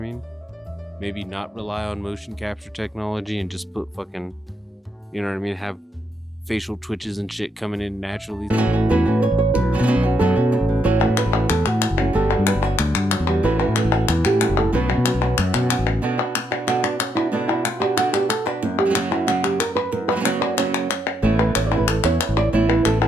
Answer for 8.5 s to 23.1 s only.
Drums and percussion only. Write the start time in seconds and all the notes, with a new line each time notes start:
11.17 clap
11.50 clap
11.66 clap
11.82 clap
12.47 clap
12.79 clap
12.95 clap
13.11 clap
13.76 clap
14.08 clap
14.25 clap
14.41 clap
15.06 clap
15.38 clap
15.54 clap
15.70 clap
16.35 clap
16.68 clap
16.84 clap
17.00 clap
17.65 clap
17.98 clap
18.14 clap
18.30 clap
18.95 clap
19.28 clap
19.44 clap
19.60 clap
20.25 clap
20.58 clap
20.74 clap
20.91 clap
21.07 clap
21.55 clap
21.88 clap
22.04 clap
22.21 clap
22.85 clap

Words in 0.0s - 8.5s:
I mean? Maybe not rely on motion capture technology and just put fucking you know what I mean, have facial twitches and shit coming in naturally